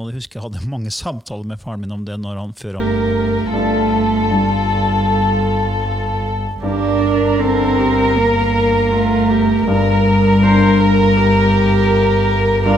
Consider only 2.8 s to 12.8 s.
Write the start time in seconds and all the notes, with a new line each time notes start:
Already playing: G1 G2 D3 A3 G4 A#4
3.52 G1 G2 A3 F4 A4
4.31 G3
6.62 G1 G2 D4 G4 A#4
7.00 A#4
7.39 D3 C4 A4
7.78 G4
8.16 A#3 A#4
8.91 A3 F4
9.30 G4
9.67 G1 G2 G3 A#4
10.43 D4 C5
10.80 A#4
11.18 G4
12.64 G2 D4 F4 A#4